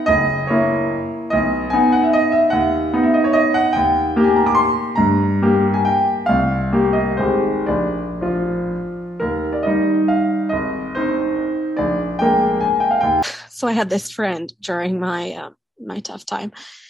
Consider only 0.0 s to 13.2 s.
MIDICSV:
0, 0, Header, 1, 2, 480
1, 0, Start_track
1, 0, Key_signature, 5, "major"
1, 0, Tempo, 429185
1, 70, Time_signature, 3, 2, 24, 8
1, 1033, Tempo, 406229
1, 4390, Key_signature, -3, "major"
1, 5833, Tempo, 427350
1, 7273, Tempo, 451128
1, 8233, Tempo, 516796
1, 9673, Tempo, 483092
1, 10153, Tempo, 437956
1, 12553, Tempo, 408163
1, 14709, End_track
2, 0, Start_track
2, 0, Title_t, "Grand piano"
2, 0, Program_c, 0, 0
2, 68, Note_on_c, 0, 75, 84
2, 92, Note_on_c, 0, 30, 51
2, 315, Control_c, 0, 64, 127
2, 529, Note_on_c, 0, 73, 52
2, 548, Note_off_c, 0, 30, 0
2, 550, Note_off_c, 0, 75, 0
2, 562, Note_on_c, 0, 58, 48
2, 565, Note_on_c, 0, 64, 49
2, 1041, Control_c, 0, 64, 0
2, 1259, Note_off_c, 0, 73, 0
2, 1458, Note_off_c, 0, 58, 0
2, 1459, Note_off_c, 0, 64, 0
2, 1482, Note_on_c, 0, 75, 67
2, 1513, Note_on_c, 0, 35, 53
2, 1686, Control_c, 0, 64, 127
2, 1952, Note_on_c, 0, 80, 80
2, 1970, Note_off_c, 0, 75, 0
2, 1971, Note_off_c, 0, 35, 0
2, 1990, Note_on_c, 0, 59, 53
2, 1992, Note_on_c, 0, 63, 53
2, 1996, Control_c, 0, 64, 0
2, 2215, Note_on_c, 0, 78, 62
2, 2219, Note_off_c, 0, 80, 0
2, 2340, Note_on_c, 0, 76, 58
2, 2348, Note_off_c, 0, 78, 0
2, 2462, Note_on_c, 0, 75, 76
2, 2469, Note_off_c, 0, 76, 0
2, 2682, Note_on_c, 0, 76, 72
2, 2705, Note_off_c, 0, 75, 0
2, 2898, Note_off_c, 0, 59, 0
2, 2899, Note_off_c, 0, 63, 0
2, 2899, Note_on_c, 0, 78, 74
2, 2925, Note_off_c, 0, 76, 0
2, 2928, Note_on_c, 0, 39, 54
2, 3146, Control_c, 0, 64, 127
2, 3398, Note_off_c, 0, 39, 0
2, 3410, Note_on_c, 0, 59, 47
2, 3410, Note_on_c, 0, 63, 58
2, 3430, Control_c, 0, 64, 0
2, 3524, Note_on_c, 0, 76, 51
2, 3527, Note_off_c, 0, 78, 0
2, 3650, Note_on_c, 0, 75, 57
2, 3665, Note_off_c, 0, 76, 0
2, 3772, Note_on_c, 0, 73, 58
2, 3790, Note_off_c, 0, 75, 0
2, 3879, Note_on_c, 0, 75, 81
2, 3910, Note_off_c, 0, 73, 0
2, 4127, Note_on_c, 0, 78, 80
2, 4139, Note_off_c, 0, 75, 0
2, 4339, Note_off_c, 0, 59, 0
2, 4339, Note_off_c, 0, 63, 0
2, 4347, Note_on_c, 0, 79, 78
2, 4373, Note_off_c, 0, 78, 0
2, 4389, Note_on_c, 0, 39, 52
2, 4592, Control_c, 0, 64, 127
2, 4850, Note_off_c, 0, 39, 0
2, 4861, Note_on_c, 0, 58, 55
2, 4868, Note_on_c, 0, 67, 55
2, 4948, Note_on_c, 0, 80, 51
2, 4968, Note_off_c, 0, 79, 0
2, 5092, Note_off_c, 0, 80, 0
2, 5096, Note_on_c, 0, 82, 57
2, 5217, Note_on_c, 0, 86, 70
2, 5226, Note_off_c, 0, 82, 0
2, 5314, Note_on_c, 0, 84, 87
2, 5346, Note_off_c, 0, 86, 0
2, 5369, Control_c, 0, 64, 0
2, 5786, Note_off_c, 0, 58, 0
2, 5789, Note_off_c, 0, 67, 0
2, 5797, Note_on_c, 0, 82, 68
2, 5814, Note_off_c, 0, 84, 0
2, 5821, Note_on_c, 0, 43, 58
2, 6070, Control_c, 0, 64, 127
2, 6295, Note_off_c, 0, 43, 0
2, 6326, Note_on_c, 0, 58, 49
2, 6328, Note_on_c, 0, 67, 55
2, 6668, Note_off_c, 0, 82, 0
2, 6676, Note_on_c, 0, 80, 56
2, 6802, Note_off_c, 0, 80, 0
2, 6803, Note_on_c, 0, 79, 69
2, 6820, Control_c, 0, 64, 0
2, 7042, Note_off_c, 0, 79, 0
2, 7234, Note_off_c, 0, 58, 0
2, 7235, Note_off_c, 0, 67, 0
2, 7265, Note_on_c, 0, 77, 74
2, 7292, Note_on_c, 0, 36, 52
2, 7448, Control_c, 0, 64, 127
2, 7733, Note_off_c, 0, 36, 0
2, 7759, Note_on_c, 0, 58, 43
2, 7768, Note_on_c, 0, 67, 44
2, 7976, Note_on_c, 0, 75, 54
2, 7979, Note_off_c, 0, 77, 0
2, 8202, Note_off_c, 0, 58, 0
2, 8207, Note_off_c, 0, 67, 0
2, 8230, Note_off_c, 0, 75, 0
2, 8233, Note_on_c, 0, 72, 52
2, 8246, Control_c, 0, 64, 0
2, 8249, Note_on_c, 0, 56, 35
2, 8250, Note_on_c, 0, 32, 49
2, 8251, Note_on_c, 0, 51, 33
2, 8261, Note_on_c, 0, 67, 35
2, 8450, Control_c, 0, 64, 127
2, 8674, Note_off_c, 0, 56, 0
2, 8675, Note_off_c, 0, 51, 0
2, 8680, Note_off_c, 0, 67, 0
2, 8692, Note_on_c, 0, 74, 50
2, 8698, Note_off_c, 0, 32, 0
2, 8703, Note_off_c, 0, 72, 0
2, 8711, Note_on_c, 0, 34, 42
2, 8719, Control_c, 0, 64, 0
2, 8929, Control_c, 0, 64, 127
2, 9180, Note_off_c, 0, 34, 0
2, 9201, Note_on_c, 0, 53, 34
2, 9211, Note_on_c, 0, 65, 40
2, 9683, Control_c, 0, 64, 0
2, 9918, Note_off_c, 0, 74, 0
2, 10120, Note_off_c, 0, 53, 0
2, 10125, Note_off_c, 0, 65, 0
2, 10146, Note_on_c, 0, 70, 52
2, 10165, Note_on_c, 0, 39, 39
2, 10377, Control_c, 0, 64, 127
2, 10505, Note_on_c, 0, 74, 41
2, 10508, Note_off_c, 0, 70, 0
2, 10618, Note_on_c, 0, 75, 55
2, 10629, Note_off_c, 0, 39, 0
2, 10634, Note_off_c, 0, 74, 0
2, 10650, Control_c, 0, 64, 0
2, 10652, Note_on_c, 0, 51, 39
2, 10660, Note_on_c, 0, 55, 38
2, 10664, Note_on_c, 0, 63, 43
2, 11117, Note_on_c, 0, 77, 59
2, 11125, Note_off_c, 0, 75, 0
2, 11564, Note_off_c, 0, 51, 0
2, 11566, Note_on_c, 0, 75, 58
2, 11568, Note_off_c, 0, 55, 0
2, 11570, Note_off_c, 0, 63, 0
2, 11592, Note_off_c, 0, 77, 0
2, 11602, Note_on_c, 0, 32, 41
2, 11789, Control_c, 0, 64, 127
2, 12058, Note_off_c, 0, 75, 0
2, 12062, Note_off_c, 0, 32, 0
2, 12065, Note_on_c, 0, 72, 62
2, 12087, Note_on_c, 0, 60, 37
2, 12088, Note_on_c, 0, 51, 36
2, 12090, Note_on_c, 0, 63, 41
2, 12561, Control_c, 0, 64, 0
2, 12982, Note_off_c, 0, 60, 0
2, 12983, Note_off_c, 0, 51, 0
2, 12984, Note_off_c, 0, 63, 0
2, 12991, Note_on_c, 0, 74, 60
2, 13016, Note_on_c, 0, 34, 44
2, 13018, Note_off_c, 0, 72, 0
2, 13205, Control_c, 0, 64, 127
2, 13488, Note_on_c, 0, 79, 70
2, 13491, Note_off_c, 0, 34, 0
2, 13493, Note_off_c, 0, 74, 0
2, 13515, Note_on_c, 0, 56, 42
2, 13521, Note_on_c, 0, 58, 41
2, 13523, Note_on_c, 0, 70, 45
2, 13978, Note_on_c, 0, 80, 60
2, 13992, Note_off_c, 0, 79, 0
2, 14014, Control_c, 0, 64, 0
2, 14210, Note_on_c, 0, 79, 54
2, 14230, Note_off_c, 0, 80, 0
2, 14333, Note_on_c, 0, 77, 46
2, 14344, Note_off_c, 0, 79, 0
2, 14432, Note_off_c, 0, 56, 0
2, 14435, Note_off_c, 0, 58, 0
2, 14436, Note_off_c, 0, 70, 0
2, 14451, Note_on_c, 0, 79, 69
2, 14463, Note_off_c, 0, 77, 0
2, 14479, Note_on_c, 0, 39, 47
2, 14660, Control_c, 0, 64, 127
2, 14709, Note_off_c, 0, 39, 0
2, 14709, Note_off_c, 0, 79, 0
2, 14709, End_track
0, 0, End_of_file